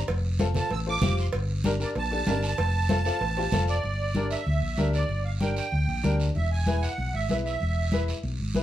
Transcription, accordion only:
0.57 0.70 A5 medium
0.73 0.79 E6 medium
0.89 1.17 D6 loud
1.20 1.27 C6 medium
1.82 1.89 D5 medium
1.98 2.42 A5 loud
2.44 3.65 A5 loud
3.69 4.28 D5 medium
4.31 4.90 E5 medium
4.94 5.23 D5 medium
5.24 5.32 F5 medium
5.41 5.55 G5 medium
5.57 6.16 G5 medium
6.36 6.50 E5 medium
6.52 6.84 G#5 medium
6.82 7.15 F#5 medium
7.14 7.28 E5 medium
7.30 7.37 E5 medium
7.46 8.04 E5 medium

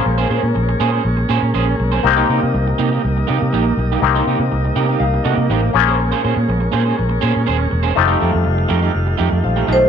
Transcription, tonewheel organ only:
0.00 7.93 A#2 medium
0.00 2.00 G#3 medium
0.00 2.01 A#3 medium
0.00 2.00 C#4 medium
2.03 5.71 G3 medium
2.03 7.92 A#3 medium
2.03 5.71 D#4 medium
5.74 7.94 G#3 medium
5.74 7.94 C#4 medium
7.96 9.88 D#3 medium
7.96 9.88 G3 medium
7.96 9.88 A3 medium
7.96 9.88 F4 medium

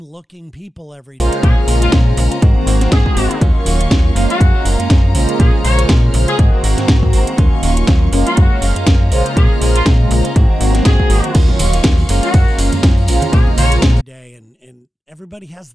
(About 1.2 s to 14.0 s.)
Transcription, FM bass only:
1.43 1.55 A#2 loud
1.68 1.89 A#1 medium
1.93 2.14 A#2 medium
2.17 2.29 A#1 loud
2.42 2.54 G#2 loud
2.56 2.65 G#1 soft
2.67 2.88 G#1 loud
2.92 3.03 G#2 medium
3.17 3.28 G#1 medium
3.41 3.53 D#2 loud
3.66 3.87 D#1 medium
3.91 4.12 D#2 medium
4.16 4.27 F#1 loud
4.41 4.52 F#2 loud
4.65 4.77 F#1 medium
4.80 4.88 F#2 soft
4.90 5.17 F#2 medium
5.15 5.26 A#1 medium
5.40 5.51 A#2 loud
5.64 5.85 A#1 medium
5.89 6.10 A#2 medium
6.14 6.26 A#1 loud
6.39 6.50 G#2 loud
6.53 6.62 G#1 soft
6.64 6.75 G#1 medium
6.78 6.86 G#2 soft
6.89 7.15 G#2 medium
7.13 7.25 G#1 medium
7.38 7.50 D#2 loud
7.63 7.84 D#1 medium
7.88 8.09 D#2 medium
8.13 8.24 F#1 loud
8.38 8.49 F#2 loud
8.62 8.73 F#1 medium
8.76 8.85 F#2 soft
8.87 9.13 F#2 medium
9.12 9.23 A#1 medium
9.37 9.48 A#2 loud
9.61 9.82 A#1 medium
9.86 10.07 A#2 medium
10.11 10.22 A#1 loud
10.36 10.47 G#2 loud
10.50 10.59 G#1 soft
10.60 10.81 G#1 loud
10.86 10.97 G#2 medium
11.10 11.21 G#1 medium
11.35 11.46 D#2 loud
11.60 11.81 D#1 medium
11.85 12.05 D#2 medium
12.09 12.21 F#1 loud
12.34 12.45 F#2 loud
12.59 12.70 F#1 medium
12.73 12.81 F#2 soft
12.84 13.10 F#2 medium
13.08 13.20 A#1 loud
13.33 13.45 A#2 loud
13.58 13.79 A#1 medium
13.83 14.01 A#2 medium

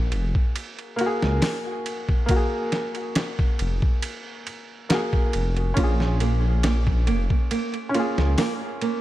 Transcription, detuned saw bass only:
0.00 0.15 A#1 loud
0.14 0.33 F1 medium
1.24 1.41 C#2 medium
3.61 3.81 F1 medium
5.35 5.73 F1 medium
5.77 7.10 A#1 loud
7.09 7.29 F1 medium
8.18 8.36 C#2 medium

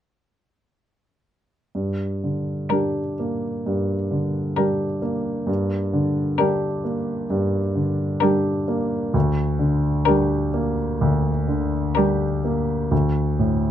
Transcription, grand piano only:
1.75 3.61 G2 soft
2.24 3.00 D3 soft
2.71 3.15 D4 soft
2.71 3.15 G4 soft
3.19 3.93 A#3 soft
3.66 5.45 G2 soft
4.11 4.84 D3 soft
4.56 4.98 D4 soft
4.56 4.98 G4 soft
5.02 5.75 A#3 soft
5.47 7.25 G2 soft
5.93 6.66 D3 soft
6.38 6.80 D4 soft
6.38 6.80 G4 soft
6.84 7.57 A#3 soft
7.30 9.10 G2 soft
7.75 8.50 D3 soft
8.21 8.64 D4 soft
8.21 8.65 G4 soft
8.68 9.14 A#3 soft
9.14 10.97 D2 soft
9.59 10.34 D3 soft
10.06 10.50 D4 soft
10.06 10.50 G4 soft
10.54 11.30 A#3 soft
11.01 12.87 D2 soft
11.48 12.24 D3 soft
11.96 12.40 D4 soft
11.96 12.39 G4 soft
12.45 12.92 A#3 soft
12.91 13.70 D2 soft
13.39 13.70 A2 soft

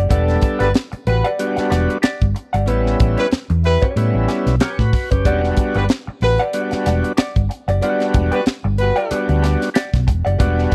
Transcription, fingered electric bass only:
0.10 0.36 E1 loud
0.60 0.72 G1 medium
0.93 muted fingered electric bass stroke medium
1.07 1.21 A1 loud
1.58 muted fingered electric bass stroke medium
1.71 1.86 E1 loud
2.03 muted fingered electric bass stroke medium
2.22 2.33 G1 medium
2.54 2.68 G1 medium
2.68 2.94 A1 loud
3.00 3.15 A1 loud
3.32 muted fingered electric bass stroke soft
3.50 3.76 E2 medium
3.96 4.11 A2 loud
4.14 4.26 A1 medium
4.46 4.58 B1 medium
4.79 4.90 A2 loud
5.12 5.25 F#1 medium
5.25 5.51 E1 loud
5.75 5.87 G1 medium
6.08 muted fingered electric bass stroke soft
6.22 6.36 A1 loud
6.73 muted fingered electric bass stroke soft
6.87 7.01 E1 medium
7.18 muted fingered electric bass stroke soft
7.36 7.48 G1 medium
7.68 7.80 F#1 loud
8.14 8.29 E1 loud
8.47 muted fingered electric bass stroke soft
8.65 8.90 G1 loud
9.11 muted fingered electric bass stroke soft
9.29 9.55 D2 medium
9.94 10.05 B1 medium
10.08 10.22 E1 medium
10.26 10.37 F#1 medium
10.40 10.65 E1 loud

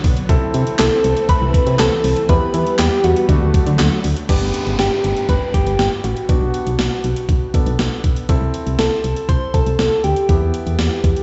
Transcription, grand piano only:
0.00 0.25 B3 medium
0.00 0.25 D4 medium
0.00 0.25 F#4 medium
0.29 2.25 C4 medium
0.29 2.25 E4 medium
0.29 2.25 A4 medium
2.29 3.27 B3 medium
2.29 3.27 E4 medium
2.29 3.27 G4 medium
3.29 4.27 A3 medium
3.29 4.27 D4 medium
3.29 4.27 F#4 medium
4.29 6.25 B3 medium
4.29 6.25 D4 medium
4.29 6.25 G4 medium
6.29 7.52 B3 medium
6.29 7.52 D4 medium
6.29 7.52 F#4 medium
7.54 8.29 B3 medium
7.54 8.29 D4 medium
7.54 8.28 A4 medium
8.29 10.25 C4 medium
8.29 10.25 E4 medium
8.29 10.25 A4 medium
10.29 11.22 B3 medium
10.29 11.22 E4 medium
10.29 11.22 G4 medium

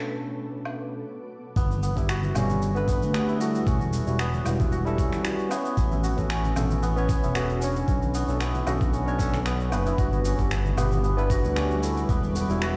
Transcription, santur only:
1.56 1.82 B3 medium
1.83 2.87 B3 medium
1.97 3.28 E4 medium
2.09 3.40 F#4 loud
2.35 3.66 C#4 medium
2.88 3.14 B3 loud
3.14 4.19 B3 medium
3.28 4.59 E4 medium
3.40 4.71 F#4 loud
3.67 4.98 C#4 medium
4.19 4.45 B3 loud
4.46 5.50 B3 medium
4.60 5.91 E4 medium
4.72 6.03 F#4 medium
4.98 6.30 C#4 medium
5.51 5.77 B3 loud
5.77 6.82 B3 medium
5.91 7.23 E4 medium
6.03 7.35 F#4 medium
6.30 7.61 C#4 medium
6.83 7.08 B3 loud
7.09 8.14 B3 medium
7.23 8.54 E4 medium
7.35 8.67 F#4 loud
7.62 8.92 C#4 medium
8.14 8.40 B3 loud
8.41 9.45 B3 medium
8.55 9.86 E4 medium
8.67 9.98 F#4 loud
8.93 10.25 C#4 medium
9.46 9.72 B3 loud
9.72 10.77 B3 medium
9.86 11.17 E4 medium
9.99 11.30 F#4 loud
10.25 11.56 C#4 medium
10.77 11.04 B3 loud
11.04 12.09 B3 medium
11.18 12.49 E4 medium
11.30 12.61 F#4 loud
11.57 12.77 C#4 medium
12.09 12.35 B3 medium
12.36 12.77 B3 medium
12.50 12.77 E4 medium
12.62 12.77 F#4 loud

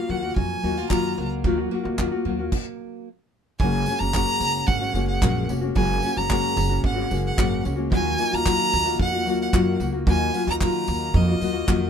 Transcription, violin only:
0.00 0.12 F5 medium
0.10 0.36 F#5 medium
0.37 0.87 G#5 medium
0.90 1.28 A#5 medium
3.60 4.01 G#5 loud
3.99 4.68 A#5 loud
4.67 5.08 F#5 loud
5.08 5.46 F#5 medium
5.76 6.19 G#5 loud
6.18 6.85 A#5 loud
6.86 7.23 F#5 medium
7.27 7.63 F#5 medium
7.94 8.36 G#5 loud
8.35 9.01 A#5 loud
9.02 9.38 F#5 loud
9.42 9.79 F#5 medium
10.08 10.45 G#5 loud
10.50 10.55 A#5 loud
10.63 11.18 A#5 loud
11.17 11.89 D#5 medium

